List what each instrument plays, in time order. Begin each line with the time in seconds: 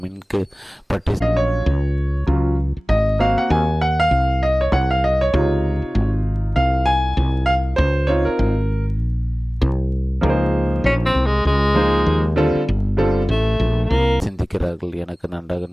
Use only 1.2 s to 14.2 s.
Already playing: fretless electric bass A#1, grand piano F#3 C#4 F4
1.22 grand piano D#5
1.37 grand piano C#5
1.66 fretless electric bass C#2
2.27 fretless electric bass C#2, grand piano F#3 C#4 F4
2.77 muted fretless electric bass stroke
2.89 fretless electric bass G#1, grand piano D#5
3.19 grand piano A#3 C4 F#4 F5
3.38 grand piano F#5, muted fretless electric bass stroke
3.50 fretless electric bass D#2, grand piano G#5
3.81 grand piano F#5
4.00 grand piano F5
4.11 fretless electric bass C2
4.43 grand piano D#5
4.61 grand piano C#5
4.72 fretless electric bass C2, grand piano F#5
4.91 grand piano F5
5.04 grand piano D#5
5.21 grand piano C#5
5.33 fretless electric bass C#2, grand piano C3 D#4 F4
5.82 muted fretless electric bass stroke
5.95 fretless electric bass G#1
6.56 fretless electric bass C2, grand piano F5
6.86 grand piano G#5
7.17 fretless electric bass C2
7.46 grand piano F5
7.76 fretless electric bass C#2, grand piano C5
8.07 grand piano C4 D#4 F4 C#5
8.25 grand piano A#4, muted fretless electric bass stroke
8.39 fretless electric bass G#1
9.01 fretless electric bass A#1
9.62 fretless electric bass C2
10.21 fretless electric bass C#2, grand piano F3 A#3 D#4 G#4 A#4
10.30 grand piano C5
10.84 fretless electric bass A#1, tenor saxophone C#4
11.06 tenor saxophone C4
11.15 fretless electric bass C2
11.26 tenor saxophone G#3
11.45 fretless electric bass C#2, tenor saxophone G#3
11.75 grand piano F3 A#3 D#4 G#4 C5
12.06 fretless electric bass D#2
12.36 grand piano D3 G3 C4 F4 A4
12.55 muted fretless electric bass stroke
12.68 fretless electric bass G1
12.97 grand piano D3 G3 C4 F4 A4
13.29 fretless electric bass A1, tenor saxophone A3
13.60 fretless electric bass A#1
13.85 tenor saxophone A3
13.90 fretless electric bass C2, tenor saxophone A#3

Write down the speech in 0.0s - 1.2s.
மின்கு பற்றி